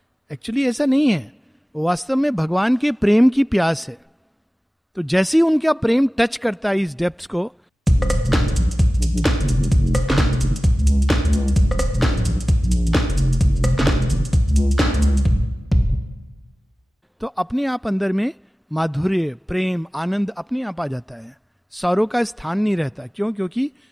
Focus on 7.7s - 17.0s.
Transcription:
7.87 D#1, kick, closed hi-hat, shaker
8.02 cross-stick, shaker
8.10 cross-stick, closed hi-hat, shaker
8.25 D#1, shaker
8.33 kick, snare, shaker
8.48 closed hi-hat, shaker
8.56 A#1, closed hi-hat, shaker
8.71 closed hi-hat, shaker
8.79 kick, closed hi-hat, shaker
8.94 A#1, shaker
9.02 closed hi-hat, shaker
9.18 closed hi-hat, shaker
9.25 kick, snare, shaker
9.41 F1, closed hi-hat, shaker
9.49 closed hi-hat, shaker
9.64 closed hi-hat, shaker
9.72 F1, kick, closed hi-hat, shaker
9.87 shaker
9.95 cross-stick, closed hi-hat, shaker
10.10 F1, snare, shaker
10.18 kick, snare, shaker
10.33 closed hi-hat, shaker
10.41 F1, closed hi-hat, shaker
10.56 closed hi-hat, shaker
10.64 kick, closed hi-hat, shaker
10.79 C#2, shaker
10.87 closed hi-hat, shaker
11.02 closed hi-hat, shaker
11.10 kick, snare, shaker
11.25 C#2, closed hi-hat, shaker
11.33 closed hi-hat, shaker
11.48 closed hi-hat, shaker
11.56 D#1, kick, closed hi-hat, shaker
11.71 cross-stick, shaker
11.79 cross-stick, closed hi-hat, shaker
11.94 D#1, shaker
12.02 kick, snare, shaker
12.17 closed hi-hat, shaker
12.25 A#1, closed hi-hat, shaker
12.41 closed hi-hat, shaker
12.48 kick, closed hi-hat, shaker
12.64 A#1, shaker
12.72 closed hi-hat, shaker
12.87 closed hi-hat, shaker
12.95 kick, snare, shaker
13.10 F1, closed hi-hat, shaker
13.18 closed hi-hat, shaker
13.33 closed hi-hat, shaker
13.41 F1, kick, closed hi-hat, shaker
13.56 shaker
13.64 cross-stick, closed hi-hat, shaker
13.79 F1, snare, shaker
13.87 kick, snare, shaker
14.02 closed hi-hat, shaker
14.10 F1, closed hi-hat, shaker
14.25 closed hi-hat, shaker
14.33 kick, closed hi-hat, shaker
14.48 C#2, shaker
14.56 closed hi-hat, shaker
14.71 closed hi-hat, shaker
14.79 kick, snare, shaker
14.94 C#2, closed hi-hat, shaker
15.02 closed hi-hat, shaker
15.17 closed hi-hat, shaker
15.25 D#1, kick
15.72 D#1, kick

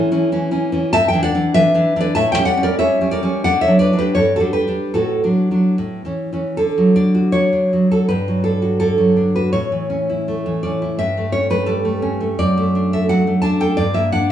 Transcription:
Already playing: E3 C#4 E4 A4
0.12 E3 C#4
0.32 E3 C#4
0.51 E3 C#4
0.72 E3 C#4
0.93 G2 E5 A5
1.08 E5 G5
1.13 E3 D4
1.23 D5 F#5
1.34 E3 D4
1.54 E3 D4 B4 E5
1.74 E3 D4
1.96 E3 D4
2.00 B4 D5
2.15 A2 E5 A5
2.32 E5 G5
2.37 G3 C#4
2.45 D5 F#5
2.57 G3 C#4
2.63 A#4 D5
2.78 G3 C#4 C#5 E5
3.01 G3 C#4
3.11 A#4 D5
3.23 G3 C#4
3.44 D3 D5 F#5
3.61 C#5 E5
3.67 F#3 D4
3.79 B4 D5
3.93 F#3 D4
3.99 G4 B4
4.15 G2 A4 C#5
4.36 F#4 A4
4.40 G3 D4
4.53 G4 B4
4.67 G3 D4
4.94 A2 F#4 A4
5.24 F#3 D4
5.51 F#3 D4
5.78 A2
6.05 E3 C#4
6.33 E3 C#4
6.57 D3 A4
6.78 F#3
6.96 D4 D5
7.15 F#4
7.32 F#3 C#5
7.53 D4
7.73 F#3
7.91 F#4 A4
8.09 G2 B4
8.28 F#3
8.44 D4 A4
8.62 F#4
8.80 D3 A4
8.98 F#3
9.17 D4
9.36 F#4 B4
9.53 A2 C#5
9.72 E3
9.90 C#4
10.10 E4
10.28 A3
10.46 E3
10.63 C#4 D5
10.82 E4
10.99 G2 E5
11.17 A3
11.32 C#4 C#5
11.50 A3 B4
11.66 G3 A4
11.85 A3
12.02 C#4
12.20 A3
12.39 F#2 D5
12.57 A3
12.75 D4
12.93 A4 E5
13.09 F#3 F#5
13.27 A3
13.42 D4 A5
13.60 A4 G5
13.77 G2 D5
13.94 A#3 E5
14.12 D4 F#5

